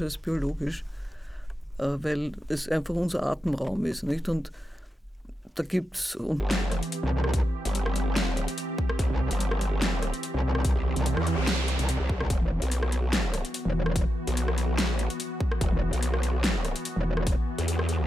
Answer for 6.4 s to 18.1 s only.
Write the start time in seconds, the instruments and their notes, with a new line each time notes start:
Already playing: wobble bass G1, ambient pad E3 C4 G4
6.51 snare, closed hi-hat
6.57 wobble bass F#1
6.72 cross-stick, closed hi-hat
6.83 closed hi-hat
6.92 closed hi-hat
7.03 wobble bass C2
7.24 cross-stick
7.34 kick, closed hi-hat
7.65 wobble bass G1, closed hi-hat
7.75 closed hi-hat
7.86 cross-stick
7.96 closed hi-hat
8.16 snare, closed hi-hat
8.37 closed hi-hat
8.48 closed hi-hat
8.58 closed hi-hat
8.78 kick
8.89 cross-stick
8.99 wobble bass C2, kick, closed hi-hat
9.10 wobble bass C2
9.31 wobble bass G1, closed hi-hat
9.40 closed hi-hat
9.51 cross-stick
9.61 closed hi-hat
9.82 snare, closed hi-hat
10.02 cross-stick, closed hi-hat
10.14 closed hi-hat
10.23 closed hi-hat
10.34 wobble bass C2
10.55 cross-stick
10.65 kick, closed hi-hat, noise sweep
10.76 wobble bass C2
10.96 wobble bass C2, closed hi-hat
11.06 closed hi-hat
11.17 wobble bass E2, cross-stick
11.27 closed hi-hat
11.38 wobble bass C2
11.47 snare, closed hi-hat
11.68 closed hi-hat
11.79 wobble bass C2, closed hi-hat
11.89 closed hi-hat
12.00 wobble bass C2
12.09 kick
12.20 wobble bass C2, cross-stick
12.30 wobble bass E1, ambient pad E3 B3 F#4, kick, closed hi-hat
12.41 wobble bass E1
12.62 wobble bass B1, closed hi-hat
12.72 closed hi-hat
12.83 cross-stick
12.92 closed hi-hat
13.13 snare, closed hi-hat
13.34 cross-stick, closed hi-hat
13.45 closed hi-hat
13.54 closed hi-hat
13.65 wobble bass E1
13.86 cross-stick
13.96 kick, closed hi-hat
14.27 wobble bass B1, closed hi-hat
14.37 closed hi-hat
14.48 cross-stick
14.58 closed hi-hat
14.78 snare, closed hi-hat
14.84 wobble bass A#1
14.99 closed hi-hat
15.10 closed hi-hat
15.20 closed hi-hat
15.40 kick
15.52 cross-stick
15.61 wobble bass E1, kick, closed hi-hat
15.72 wobble bass E1
15.93 wobble bass B1, closed hi-hat
16.03 closed hi-hat
16.14 cross-stick
16.23 closed hi-hat
16.44 snare, closed hi-hat
16.65 cross-stick, closed hi-hat
16.76 closed hi-hat
16.85 closed hi-hat
16.96 wobble bass E1
17.17 cross-stick
17.27 kick, closed hi-hat
17.58 wobble bass E2, closed hi-hat
17.68 closed hi-hat
17.79 cross-stick
17.89 closed hi-hat